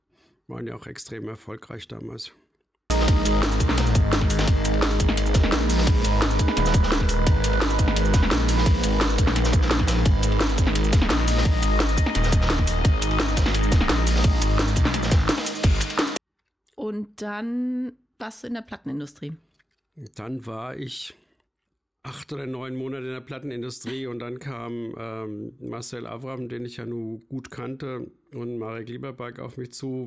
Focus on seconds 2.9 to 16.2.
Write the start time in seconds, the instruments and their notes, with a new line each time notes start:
Already playing: detuned saw bass A#1, ambient pad G#3 D#4 A#4 D#5
2.91 open hi-hat, cabasa
3.00 snare
3.08 kick, closed hi-hat, ride
3.25 detuned saw bass G#1, closed hi-hat, ride, cabasa
3.43 snare, closed hi-hat, ride
3.52 cabasa
3.60 detuned saw bass B1, kick, closed hi-hat, ride, cabasa
3.69 snare
3.77 snare, closed hi-hat, ride
3.86 ride, cabasa
3.95 detuned saw bass G#1, kick, closed hi-hat, ride, cabasa
4.12 snare, closed hi-hat, ride
4.21 kick, snare
4.30 open hi-hat, ride, cabasa
4.39 snare, ride, cabasa
4.47 detuned saw bass G#1, ambient pad B4, kick, closed hi-hat, ride
4.65 closed hi-hat, ride, cabasa
4.74 ride
4.82 snare, closed hi-hat, ride
4.91 ride, cabasa
5.00 detuned saw bass G#1, kick, closed hi-hat, ride, cabasa
5.09 snare
5.17 closed hi-hat, ride
5.26 cabasa
5.34 kick, snare, closed hi-hat, ride, cabasa
5.44 snare
5.52 detuned saw bass A#1, snare, closed hi-hat, ride
5.69 open hi-hat, cabasa
5.78 snare
5.87 kick, closed hi-hat, ride
6.05 detuned saw bass G#1, closed hi-hat, ride, cabasa
6.22 snare, closed hi-hat, ride
6.31 cabasa
6.39 kick, closed hi-hat, ride, cabasa
6.48 snare
6.57 detuned saw bass D#1, snare, closed hi-hat, ride
6.65 snare, cabasa
6.74 kick, closed hi-hat, ride, cabasa
6.83 snare
6.92 snare, closed hi-hat, ride
7.00 kick, snare
7.09 open hi-hat, ride, cabasa
7.27 detuned saw bass G#1, kick, closed hi-hat, ride
7.44 closed hi-hat, ride, cabasa
7.53 ride
7.62 snare, closed hi-hat, ride
7.70 ride, cabasa
7.79 detuned saw bass G#1, kick, closed hi-hat, ride, cabasa
7.88 snare
7.96 closed hi-hat, ride
8.05 cabasa
8.13 kick, snare, closed hi-hat, ride, cabasa
8.23 snare
8.31 detuned saw bass A#1, snare, closed hi-hat, ride
8.48 open hi-hat, cabasa
8.58 snare
8.66 kick, closed hi-hat, ride
8.83 detuned saw bass G#1, closed hi-hat, ride, cabasa
9.01 snare, closed hi-hat, ride
9.10 cabasa
9.18 detuned saw bass A#1, kick, closed hi-hat, ride, cabasa
9.27 snare
9.36 snare, closed hi-hat, ride
9.44 snare, cabasa
9.53 kick, closed hi-hat, ride, cabasa
9.62 snare
9.70 snare, closed hi-hat, ride
9.79 kick, snare, ride
9.87 snare, open hi-hat, ride, cabasa
10.05 ambient pad D#5, kick, closed hi-hat, ride
10.23 closed hi-hat, ride, cabasa
10.32 ride
10.40 snare, closed hi-hat, ride
10.49 ride, cabasa
10.58 detuned saw bass G#1, kick, closed hi-hat, ride, cabasa
10.67 snare
10.75 closed hi-hat, ride
10.84 cabasa
10.93 kick, snare, closed hi-hat, ride, cabasa
11.02 snare
11.10 detuned saw bass A#1, snare, closed hi-hat, ride
11.28 open hi-hat, cabasa
11.37 snare
11.45 kick, closed hi-hat, ride
11.63 detuned saw bass G#1, closed hi-hat, ride, cabasa
11.80 snare, closed hi-hat, ride
11.89 cabasa
11.98 kick, closed hi-hat, ride, cabasa
12.06 snare
12.15 detuned saw bass D#1, snare, closed hi-hat, ride
12.23 snare, cabasa
12.32 kick, closed hi-hat, ride, cabasa
12.41 snare
12.50 snare, closed hi-hat, ride
12.59 kick, snare
12.67 open hi-hat, ride, cabasa
12.85 detuned saw bass G#1, kick, closed hi-hat, ride
13.02 closed hi-hat, ride, cabasa
13.11 ride
13.20 snare, closed hi-hat, ride
13.28 ride, cabasa
13.37 detuned saw bass G#1, kick, snare, closed hi-hat, ride, cabasa
13.46 snare, ride
13.54 closed hi-hat, ride
13.63 cabasa
13.72 kick, snare, closed hi-hat, ride, cabasa
13.81 snare
13.89 detuned saw bass A#1, snare, closed hi-hat, ride
14.07 open hi-hat, cabasa
14.16 snare
14.24 kick, closed hi-hat, ride
14.42 detuned saw bass G#1, closed hi-hat, ride, cabasa
14.59 snare, closed hi-hat, ride
14.68 cabasa
14.76 detuned saw bass B1, kick, closed hi-hat, ride, cabasa
14.85 snare
14.94 snare, closed hi-hat, ride
15.03 snare, cabasa
15.11 detuned saw bass G#1, kick, snare, closed hi-hat, ride, cabasa
15.29 snare, closed hi-hat, open hi-hat
15.38 snare, ride
15.46 open hi-hat, cabasa
15.55 cabasa
15.63 detuned saw bass G#1, kick, closed hi-hat, crash, ride
15.80 closed hi-hat, ride, cabasa
15.90 closed hi-hat, ride
15.99 snare, closed hi-hat, ride
16.07 closed hi-hat, ride